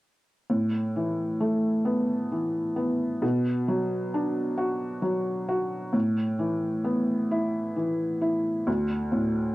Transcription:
0.50 A2
0.96 E3
1.40 A3
1.85 B3
2.32 E3
2.76 B3
3.22 B2
3.68 F#3
4.14 D4
4.58 F#4
5.02 F#3
5.49 F#4
5.93 A2
6.39 E3
6.84 B3
7.31 E4
7.76 E3
8.21 E4
8.67 D2
9.12 A2

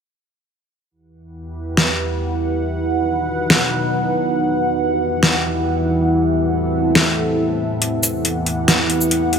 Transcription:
0.91 E2 E3 E4 G4 B4 F#5
1.40 G4
1.57 F#5
1.77 snare
2.64 B2 F#3 D#4 B4
3.06 B4
3.50 snare
4.36 E2 E3 B3 E4 G4
5.02 G4
5.23 snare
6.09 A2 C4 A4 E5
6.67 A4
6.87 E5
6.95 snare
7.82 E2 E3 B3 E4 G4 F#5, closed hi-hat
8.03 closed hi-hat, shaker
8.22 G4, closed hi-hat
8.42 F#5
8.46 closed hi-hat
8.68 snare, closed hi-hat
8.90 closed hi-hat
9.01 shaker
9.11 closed hi-hat
9.33 closed hi-hat

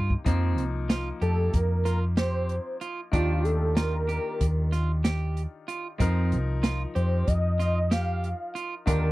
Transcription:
Already playing: G2 C3 A#3 D#4 F4
0.10 kick
0.25 F2 F3 A#3 C4 D#4, kick, closed hi-hat
0.58 C2, closed hi-hat
0.89 F4, snare, closed hi-hat
1.22 F2 G4 A4, closed hi-hat
1.53 F2 A#4, kick, closed hi-hat
1.85 F4 A#4, snare, closed hi-hat
2.17 G4 C5, snare, closed hi-hat
2.49 closed hi-hat
2.81 F4, closed hi-hat
3.12 D#2 D#3 D4 F4 G4, kick, closed hi-hat
3.44 A4, closed hi-hat
3.75 F4 A#4, snare, closed hi-hat
4.09 G4, closed hi-hat
4.40 D#2, kick, closed hi-hat
4.72 F4, snare, closed hi-hat
5.04 G4, snare, closed hi-hat
5.37 closed hi-hat
5.68 F4, closed hi-hat
5.98 F2 F3 C4 D#4 A#4, kick, closed hi-hat
6.32 C2, closed hi-hat
6.63 F4, snare, closed hi-hat
6.95 F2 G4 C5, closed hi-hat
7.27 F2 D#5, kick, closed hi-hat
7.59 F4 D#5, snare, closed hi-hat
7.91 G4 F5, snare, closed hi-hat
8.24 closed hi-hat
8.55 F4, closed hi-hat
8.86 D#2 D3 D#3 D4 F4 G4 A#4, kick, closed hi-hat

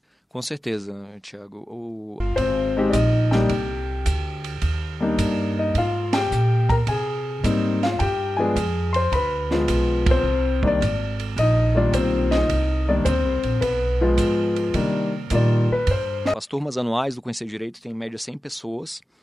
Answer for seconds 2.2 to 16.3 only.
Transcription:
Already playing: G1 F4 F5
2.36 G#1 C4 C5, kick, ride
2.77 G#3 C4 D#4 G4
2.89 A#1 D5 D#5
2.93 D#4, kick, hi-hat pedal, ride
3.31 G3 A#3 D4 D#4 G4 G5, snare
3.49 C2, kick, ride
4.06 D2, kick, hi-hat pedal, ride
4.44 ride
4.62 D#2, kick, ride
5.00 G3 A#3 D4 D#4
5.18 G2, kick, hi-hat pedal, ride
5.59 D#4 D#5
5.75 G#2 F4 F5, kick, ride
6.13 G4 G5, snare, ride
6.31 A#2, hi-hat pedal
6.69 A#4 A#5, kick, ride
6.87 C3 G#4 G#5, kick, ride
7.43 G#2 G3 A#3 C4 D#4, kick, hi-hat pedal, ride
7.83 F4 F5, snare, ride
7.99 G2 G4 G5, kick, ride
8.37 F3 G#3 B3 D4 G#4 G#5
8.56 F2, kick, hi-hat pedal, ride
8.93 C5 C6, ride
9.12 D2 B4 B5, kick, ride
9.51 F3 G#3 B3 F4, snare
9.68 B1, kick, hi-hat pedal, ride
10.06 C4, kick, ride
10.11 C5
10.23 C2
10.63 D#3 G3 A#3 D4, kick
10.67 D5
10.81 G#1, kick, hi-hat pedal, ride
11.20 ride
11.36 A#1 D#5, kick, ride
11.41 D#4
11.75 D#3 G3 A#3 D4 F4 D5
11.92 B1 C4 C5, kick, hi-hat pedal, ride
12.31 D#4 D#5, snare, ride
12.49 C2, kick, ride
12.89 D#3 G3 A#3 D4 D5
13.05 D2 C4 C5, kick, hi-hat pedal, ride
13.25 C2
13.43 A#1, ride
13.61 B1 B3 B4, kick, ride
14.01 F3 G#3 B3 F4
14.18 G#2, kick, hi-hat pedal, ride
14.56 ride
14.74 C3 D#3 G3 A#3 D4, kick, ride
15.30 A#2 D#3 G3 A#3 F4, kick, hi-hat pedal, ride
15.35 D5
15.71 B4, muted upright bass stroke
15.87 G2, kick, ride
15.91 C5
16.25 D#5, snare

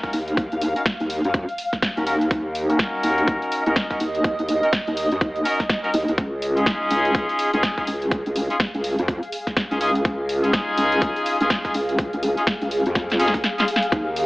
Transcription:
Already playing: F5
0.03 C#4 D#4 F#4 A#4, kick, closed hi-hat
0.13 D#2, open hi-hat
0.28 closed hi-hat
0.37 kick, closed hi-hat
0.52 D#2, closed hi-hat
0.61 open hi-hat
0.76 C#4 D#4 F#4 A#4, closed hi-hat
0.86 kick, snare, closed hi-hat
1.00 D#2, closed hi-hat
1.10 open hi-hat
1.24 F#2, closed hi-hat
1.34 F#2, kick, closed hi-hat
1.49 closed hi-hat
1.58 open hi-hat
1.73 kick, snare, closed hi-hat
1.82 kick, snare, closed hi-hat
1.97 D#2 C#4 D#4 F#4 A#4, closed hi-hat
2.07 C#4 D#4 F#4 A#4, open hi-hat
2.21 closed hi-hat
2.31 D#2, kick, closed hi-hat
2.55 open hi-hat
2.70 C#4 D#4 F#4 A#4, closed hi-hat
2.79 kick, snare, closed hi-hat
2.86 D#5
3.03 D#2, open hi-hat
3.18 closed hi-hat
3.28 kick, closed hi-hat
3.42 closed hi-hat
3.52 open hi-hat
3.66 D#2 C#4 D#4 F#4 A#4, closed hi-hat
3.76 kick, snare, closed hi-hat
3.91 C#4 D#4 F#4 A#4, kick, closed hi-hat
4.00 D#2, open hi-hat
4.15 closed hi-hat
4.24 kick, closed hi-hat
4.39 D#2, closed hi-hat
4.49 open hi-hat
4.63 C#4 D#4 F#4 A#4, closed hi-hat
4.73 kick, snare, closed hi-hat
4.87 D#2, closed hi-hat
4.97 open hi-hat
5.12 F#2, closed hi-hat
5.21 D#2, kick, closed hi-hat
5.36 closed hi-hat
5.45 C#4 D#4 F#4 A#4, open hi-hat
5.60 kick, snare, closed hi-hat
5.70 kick, snare, closed hi-hat
5.84 C#4 D#4 F#4 A#4, closed hi-hat
5.94 D#2, open hi-hat
6.08 D#2, closed hi-hat
6.18 C#2 G#4, kick, closed hi-hat
6.42 open hi-hat
6.57 C#4 D#4 F4 G#4, closed hi-hat
6.66 kick, snare, closed hi-hat
6.91 C#2, open hi-hat
7.05 closed hi-hat
7.15 kick, closed hi-hat
7.29 closed hi-hat
7.39 open hi-hat
7.53 C#2 C#4 D#4 F4 G#4, closed hi-hat
7.58 F5
7.63 kick, snare, closed hi-hat
7.78 C#4 D#4 F4 G#4, kick, closed hi-hat
7.87 C#2, open hi-hat
8.02 closed hi-hat
8.11 kick, closed hi-hat
8.26 C#2, closed hi-hat
8.36 open hi-hat
8.50 C#4 D#4 F4 G#4, closed hi-hat
8.60 kick, snare, closed hi-hat
8.74 C#2, closed hi-hat
8.84 open hi-hat
8.99 F2, closed hi-hat
9.08 F2, kick, closed hi-hat
9.23 closed hi-hat
9.32 open hi-hat
9.47 kick, snare, closed hi-hat
9.57 kick, snare, closed hi-hat
9.71 C#2 C#4 D#4 F4 G#4, closed hi-hat
9.81 C#4 D#4 F4 G#4, open hi-hat
9.95 closed hi-hat
10.05 C#2, kick, closed hi-hat
10.29 open hi-hat
10.44 C#4 D#4 F4 G#4, closed hi-hat
10.53 kick, snare, closed hi-hat
10.78 C#2, open hi-hat
10.92 closed hi-hat
11.02 kick, closed hi-hat
11.16 closed hi-hat
11.26 open hi-hat
11.40 C#2 C#4 D#4 F4 G#4, closed hi-hat
11.50 kick, snare, closed hi-hat
11.65 C#4 D#4 F4 G#4, kick, closed hi-hat
11.74 C#2, open hi-hat
11.89 closed hi-hat
11.99 kick, closed hi-hat
12.13 C#2, closed hi-hat
12.23 open hi-hat
12.37 C#4 D#4 F4 G#4, closed hi-hat
12.47 kick, snare, closed hi-hat
12.62 C#2, closed hi-hat
12.71 open hi-hat
12.86 F2, closed hi-hat
12.95 F2, kick, snare, closed hi-hat
13.10 snare, closed hi-hat
13.20 C#4 D#4 F4 G#4, open hi-hat
13.28 snare
13.34 C#2, kick, closed hi-hat
13.44 snare, closed hi-hat
13.58 C#4 D#4 F4 G#4, snare, closed hi-hat
13.68 open hi-hat
13.76 snare
13.83 closed hi-hat
13.92 D#2 D#3 C#4 F#4, kick, closed hi-hat
14.16 open hi-hat

